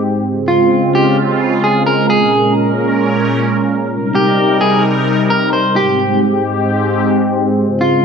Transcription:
Already playing: G#2 G#3 C4 G4
0.26 C#3 G#3 C4 F4
0.48 F4
0.95 G4
1.64 G#4
1.86 A#4
2.10 A#2 C#4 G#4 A#4
3.92 C3 G3 D#4 A#4
4.15 G4
4.61 G#4
5.30 A#4
5.53 C5
5.76 G#2 G#3 C4 G4
7.59 C#3 F4
7.81 F4

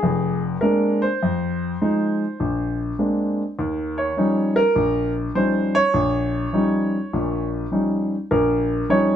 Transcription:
Already playing: G#4
0.03 F1 F2
0.61 G#3 A#3 C4 D4 A#4
1.02 C5
1.23 F2
1.81 F3 G#3 D#4
2.40 A#1
2.99 G#3 A#3 C4 D4
3.59 D#2
3.98 C#5
4.17 F3 G3 C#4 D#4
4.56 A#4
4.76 A#1
5.35 F3 G3 C#4 D#4 C5
5.75 C#5
5.94 A#1
6.53 F3 G3 C#4 D#4
7.13 A#1 A#2
7.71 F3 G3 C#4 D#4
8.31 A#1 A#4
8.89 F3 G3 C#4 D#4 C#5

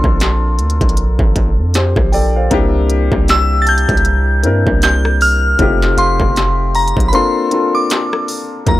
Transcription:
Already playing: A#3 C4 D4 F4 A4 A#4 C6
0.04 A#1, kick, cross-stick
0.20 snare, closed hi-hat
0.59 D2, closed hi-hat
0.70 closed hi-hat
0.81 A#1, kick, closed hi-hat
0.89 closed hi-hat
0.97 closed hi-hat
1.19 A1, kick
1.36 kick, closed hi-hat
1.58 F2
1.74 G4 C5, snare, closed hi-hat
1.96 A#1, kick, cross-stick
2.12 A4 D5 G5, open hi-hat
2.36 C5 F5
2.51 C2 A#3 C4 D4 E4 G4, kick, closed hi-hat
2.90 closed hi-hat
3.12 C2, kick, cross-stick
3.28 E6, snare, closed hi-hat
3.62 A6
3.66 A5 G6, closed hi-hat
3.78 closed hi-hat
3.89 C2, kick, closed hi-hat
3.97 closed hi-hat
4.05 closed hi-hat
4.43 G2 A#3 C4 D4 E4 A#4, closed hi-hat
4.67 C2, kick
4.82 G6, snare, closed hi-hat
5.05 cross-stick
5.21 F6, open hi-hat
5.59 F1 A3 C4 D#4 F4 G4, kick, closed hi-hat
5.82 snare
5.97 F1 F5 C6, closed hi-hat
6.20 F1, kick, cross-stick
6.36 snare, closed hi-hat
6.75 A#5, closed hi-hat, open hi-hat
6.88 closed hi-hat
6.97 A#1, kick, closed hi-hat
7.08 B5
7.12 A#3 C4 D4 F4 A4 C6, closed hi-hat
7.51 A#3 C4 D4 F4 A4, closed hi-hat
7.75 D6
7.90 snare, closed hi-hat
8.13 cross-stick
8.28 open hi-hat
8.66 D#2 F#3 A#3 D#4 F4 A#4 A#5, kick, closed hi-hat

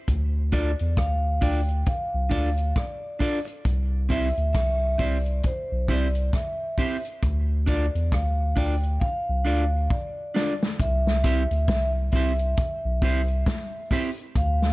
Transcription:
0.08 D2, kick, closed hi-hat
0.52 D4 F4 A4 D5, kick, closed hi-hat
0.79 E2, closed hi-hat
0.97 D2 F5, kick, cross-stick, closed hi-hat
1.41 D2 D4 F4 A4 D5 G5, kick, open hi-hat
1.69 closed hi-hat
1.86 F5, kick, closed hi-hat
2.14 C2
2.29 D2 D4 F4 A4 D5, kick, open hi-hat
2.57 closed hi-hat
2.76 D5, kick, cross-stick, closed hi-hat
3.19 D4 F4 A4 D5, kick, open hi-hat
3.45 muted clean electric guitar stroke, closed hi-hat
3.65 C2, kick, closed hi-hat
4.09 C4 E4 G4 C5 E5, kick, open hi-hat
4.37 D2, closed hi-hat
4.53 C2 E5, kick, cross-stick, closed hi-hat
4.98 C2 C4 E4 G4 C5 D5, kick, open hi-hat
5.26 closed hi-hat
5.43 C5, kick, closed hi-hat
5.71 B1
5.88 C2 C4 E4 G4 C5 D5, kick, open hi-hat
6.15 closed hi-hat
6.33 E5, kick, cross-stick, closed hi-hat
6.78 C4 E4 G4 C5, kick, open hi-hat
7.05 closed hi-hat
7.23 D2, kick, closed hi-hat
7.66 D4 F4 A4 D5, kick, closed hi-hat
7.95 E2, closed hi-hat
8.12 D2 F5, kick, cross-stick, closed hi-hat
8.56 D2 D4 F4 A4 D5 G5, kick, open hi-hat
8.83 closed hi-hat
9.00 F5, kick
9.29 C2
9.45 D2 D4 F4 A4 D5
9.90 D5, kick
10.34 D4 F4 A4 D5, snare
10.63 snare
10.80 C2 E5, kick, closed hi-hat
11.07 snare
11.24 C4 E4 G4 C5, kick, closed hi-hat
11.51 D2, closed hi-hat
11.68 C2 E5, kick, snare, closed hi-hat
12.12 C2 C4 E4 G4 C5 E5, kick, open hi-hat
12.39 closed hi-hat
12.57 kick, closed hi-hat
12.85 B1
13.02 C2 C4 E4 G4 C5, kick, open hi-hat
13.28 closed hi-hat
13.46 kick, snare, closed hi-hat
13.91 C4 E4 G4 C5, kick, open hi-hat
14.17 closed hi-hat
14.35 D2 F5, kick, closed hi-hat
14.62 snare

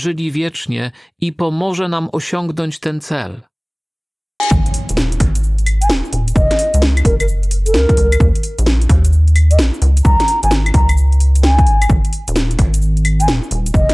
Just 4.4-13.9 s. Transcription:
Already playing: D#4 C#5 F5 G#5, reverse cymbal
4.43 closed hi-hat
4.51 G#1, kick, impact, shaker
4.66 closed hi-hat, shaker
4.74 open hi-hat
4.89 D#1, closed hi-hat, shaker
4.97 snare, shaker
5.12 closed hi-hat, shaker
5.20 G#1, finger snap, kick, open hi-hat
5.35 closed hi-hat, shaker
5.43 shaker
5.58 closed hi-hat, shaker
5.66 open hi-hat, claves
5.81 G#5, closed hi-hat, shaker
5.90 D#1, snare, shaker
6.05 shaker
6.13 D#1, open hi-hat
6.28 closed hi-hat, shaker
6.36 F#1 D#5, kick, shaker
6.51 finger snap, snare, closed hi-hat, shaker
6.59 open hi-hat
6.74 C#2, closed hi-hat, shaker
6.82 snare, shaker
6.97 closed hi-hat, claves, shaker
7.05 F#1 A#4, kick, open hi-hat
7.20 A#4, closed hi-hat, claves, shaker
7.28 shaker
7.43 closed hi-hat, shaker
7.51 open hi-hat
7.66 A#4, closed hi-hat, shaker
7.74 C#2, snare, shaker
7.89 kick, closed hi-hat, shaker
7.97 C#2, open hi-hat
8.12 closed hi-hat, claves, shaker
8.20 D#2, kick, shaker
8.35 closed hi-hat, shaker
8.43 open hi-hat
8.58 A#1, closed hi-hat, shaker
8.66 snare, shaker
8.82 closed hi-hat, shaker
8.89 D#2, finger snap, kick, open hi-hat
9.05 closed hi-hat, shaker
9.13 shaker
9.28 closed hi-hat, shaker
9.36 open hi-hat, claves
9.51 D#5, closed hi-hat, shaker
9.59 A#1, snare, shaker
9.74 shaker
9.82 C#2, open hi-hat
9.97 closed hi-hat, shaker
10.05 C#2 A#5, kick, shaker
10.20 finger snap, snare, closed hi-hat, shaker
10.28 open hi-hat
10.43 G#1 G#5, closed hi-hat, shaker
10.51 snare, shaker
10.66 closed hi-hat, claves, shaker
10.74 C#2 A#5, kick, open hi-hat
10.89 closed hi-hat, claves, shaker
10.97 shaker
11.12 closed hi-hat, shaker
11.20 open hi-hat
11.36 closed hi-hat, shaker
11.43 G#5, snare, shaker
11.59 kick, closed hi-hat, shaker
11.67 G#1, open hi-hat
11.82 closed hi-hat, claves, shaker
11.90 G#1, kick, shaker
12.05 closed hi-hat, shaker
12.13 open hi-hat
12.28 D#1, closed hi-hat, shaker
12.36 snare, shaker
12.51 closed hi-hat, shaker
12.59 G#1, finger snap, kick, open hi-hat
12.74 closed hi-hat, shaker
12.82 shaker
12.97 closed hi-hat, shaker
13.05 open hi-hat, claves
13.20 G#5, closed hi-hat, shaker
13.28 D#1, snare, shaker
13.43 shaker
13.51 D#1, open hi-hat
13.66 closed hi-hat, shaker
13.74 F#1 D#5, kick, shaker
13.89 finger snap, snare, closed hi-hat, shaker

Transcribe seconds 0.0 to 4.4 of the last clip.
żyli wiecznie i pomoże nam osiągnąć ten cel.